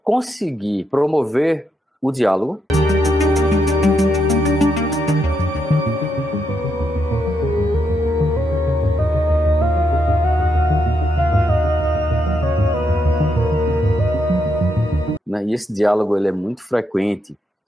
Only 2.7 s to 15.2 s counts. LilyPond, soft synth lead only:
\new Staff \with { instrumentName = "Soft synth lead" } { \time 4/4 \key ees \major \tempo 4 = 96 g'2.~ g'8 r8 | \key ees \minor des''2 ces''4 bes'8 aes'8 | bes'4 des''4 ees''4 f''4 | ges''4 r8 f''8 ees''4. des''8 |
ces''4 bes'4 ees''4. r8 | }